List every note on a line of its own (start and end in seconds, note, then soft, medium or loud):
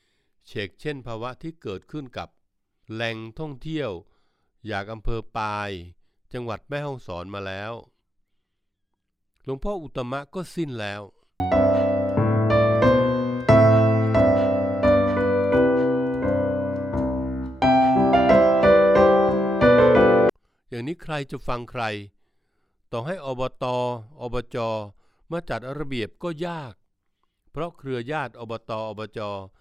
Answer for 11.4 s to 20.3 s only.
11.40 11.51 F#5 medium
11.52 12.04 G2 medium
11.52 13.44 C4 soft
11.52 12.49 E5 medium
12.17 12.70 A2 medium
12.50 12.83 D5 medium
12.82 13.35 B2 medium
12.82 13.48 C5 medium
13.49 14.02 A2 medium
13.49 14.11 C4 soft
13.49 14.13 E5 loud
14.14 14.69 G2 medium
14.14 14.79 C4 soft
14.14 14.82 E5 medium
14.83 15.38 G2 medium
14.83 15.48 B3 soft
14.83 15.17 D5 medium
15.17 15.51 B4 medium
15.52 16.02 C3 soft
15.52 16.09 E4 soft
15.52 16.09 G4 soft
15.52 16.23 B4 medium
16.22 16.72 G2 soft
16.22 16.93 C5 soft
16.93 17.41 C2 soft
17.62 17.95 C3 medium
17.62 18.10 E5 medium
17.62 18.12 G5 medium
17.95 18.26 G3 soft
17.95 18.26 E4 soft
17.95 18.26 G4 soft
18.13 18.29 D5 medium
18.13 18.29 F5 medium
18.29 18.59 G3 soft
18.29 18.60 E4 soft
18.29 18.60 G4 soft
18.29 18.61 C5 medium
18.29 18.62 E5 medium
18.63 18.93 G3 soft
18.63 18.93 E4 soft
18.63 18.93 G4 soft
18.63 18.94 B4 medium
18.63 18.96 D5 medium
18.95 19.26 G3 soft
18.95 19.26 E4 soft
18.95 19.28 G4 medium
18.95 19.62 C5 medium
19.29 19.59 G3 soft
19.29 19.59 E4 soft
19.29 19.59 G4 soft
19.61 19.94 B2 medium
19.61 19.78 B4 medium
19.61 19.78 D5 medium
19.78 19.95 A4 medium
19.78 19.95 C5 medium
19.95 20.25 G3 soft
19.95 20.26 D4 soft
19.95 20.26 F4 soft
19.95 20.27 G4 medium
19.95 20.29 B4 medium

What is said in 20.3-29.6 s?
อย่างนี้ใครจะฟังใครต่อให้อบต อบจมาจัดระเบียบก็ยากเพราะเครือญาติอบต อบจ